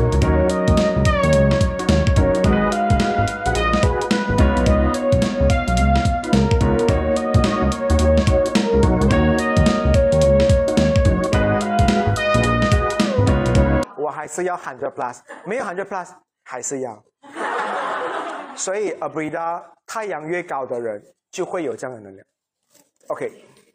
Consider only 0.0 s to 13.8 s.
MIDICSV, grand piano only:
0, 0, Header, 1, 2, 480
1, 0, Start_track
1, 0, Key_signature, -6, "minor"
1, 0, Tempo, 555556
1, 188, Time_signature, 4, 2, 24, 8
1, 11955, End_track
2, 0, Start_track
2, 0, Title_t, "Grand piano"
2, 0, Program_c, 0, 0
2, 0, Control_c, 0, 64, 127
2, 0, Note_on_c, 0, 54, 61
2, 0, Note_on_c, 0, 61, 60
2, 0, Note_on_c, 0, 63, 54
2, 0, Note_on_c, 0, 70, 69
2, 152, Note_off_c, 0, 54, 0
2, 155, Note_off_c, 0, 61, 0
2, 159, Note_off_c, 0, 63, 0
2, 162, Note_off_c, 0, 70, 0
2, 183, Note_on_c, 0, 54, 64
2, 191, Note_on_c, 0, 61, 57
2, 198, Note_on_c, 0, 63, 54
2, 205, Note_on_c, 0, 70, 69
2, 1832, Note_off_c, 0, 54, 0
2, 1836, Note_off_c, 0, 61, 0
2, 1840, Note_off_c, 0, 63, 0
2, 1843, Note_off_c, 0, 70, 0
2, 1870, Note_on_c, 0, 54, 54
2, 1873, Note_on_c, 0, 61, 46
2, 1876, Note_on_c, 0, 63, 47
2, 1880, Note_on_c, 0, 70, 56
2, 2097, Note_off_c, 0, 63, 0
2, 2103, Note_on_c, 0, 56, 62
2, 2109, Note_off_c, 0, 54, 0
2, 2110, Note_on_c, 0, 63, 57
2, 2111, Note_off_c, 0, 61, 0
2, 2111, Note_off_c, 0, 70, 0
2, 2118, Note_on_c, 0, 66, 59
2, 2121, Control_c, 0, 64, 0
2, 2124, Note_on_c, 0, 70, 55
2, 2182, Note_on_c, 0, 71, 65
2, 2190, Note_off_c, 0, 70, 0
2, 2278, Control_c, 0, 64, 127
2, 3752, Note_off_c, 0, 56, 0
2, 3756, Note_off_c, 0, 63, 0
2, 3760, Note_off_c, 0, 66, 0
2, 3783, Note_on_c, 0, 59, 72
2, 3790, Note_on_c, 0, 63, 61
2, 3792, Note_off_c, 0, 71, 0
2, 3798, Note_on_c, 0, 65, 62
2, 3799, Control_c, 0, 64, 0
2, 3804, Note_on_c, 0, 73, 78
2, 3974, Control_c, 0, 64, 127
2, 5671, Note_off_c, 0, 59, 0
2, 5675, Note_off_c, 0, 63, 0
2, 5679, Note_off_c, 0, 65, 0
2, 5682, Note_off_c, 0, 73, 0
2, 5707, Note_on_c, 0, 59, 47
2, 5711, Note_on_c, 0, 63, 47
2, 5714, Note_on_c, 0, 65, 47
2, 5718, Note_on_c, 0, 73, 56
2, 5936, Note_off_c, 0, 63, 0
2, 5943, Note_on_c, 0, 58, 62
2, 5948, Note_off_c, 0, 59, 0
2, 5949, Note_off_c, 0, 73, 0
2, 5949, Note_on_c, 0, 63, 57
2, 5952, Note_off_c, 0, 65, 0
2, 5955, Note_on_c, 0, 66, 58
2, 5958, Control_c, 0, 64, 0
2, 5962, Note_on_c, 0, 73, 67
2, 6116, Control_c, 0, 64, 127
2, 7831, Note_off_c, 0, 58, 0
2, 7834, Note_off_c, 0, 63, 0
2, 7838, Note_off_c, 0, 66, 0
2, 7841, Note_off_c, 0, 73, 0
2, 7862, Note_on_c, 0, 58, 65
2, 7868, Note_on_c, 0, 63, 57
2, 7875, Note_on_c, 0, 66, 56
2, 7883, Note_on_c, 0, 73, 72
2, 9751, Note_off_c, 0, 58, 0
2, 9754, Note_off_c, 0, 63, 0
2, 9757, Note_off_c, 0, 66, 0
2, 9761, Note_off_c, 0, 73, 0
2, 9782, Note_on_c, 0, 56, 66
2, 9788, Note_on_c, 0, 63, 59
2, 9795, Note_on_c, 0, 66, 60
2, 9799, Control_c, 0, 64, 0
2, 9802, Note_on_c, 0, 71, 68
2, 9969, Control_c, 0, 64, 127
2, 11432, Note_off_c, 0, 56, 0
2, 11435, Note_off_c, 0, 63, 0
2, 11438, Note_off_c, 0, 66, 0
2, 11442, Note_off_c, 0, 71, 0
2, 11460, Note_on_c, 0, 59, 70
2, 11466, Note_on_c, 0, 63, 63
2, 11474, Note_on_c, 0, 65, 64
2, 11480, Note_on_c, 0, 73, 75
2, 11481, Control_c, 0, 64, 0
2, 11635, Control_c, 0, 64, 127
2, 11955, Note_off_c, 0, 59, 0
2, 11955, Note_off_c, 0, 63, 0
2, 11955, Note_off_c, 0, 65, 0
2, 11955, Note_off_c, 0, 73, 0
2, 11955, End_track
0, 0, End_of_file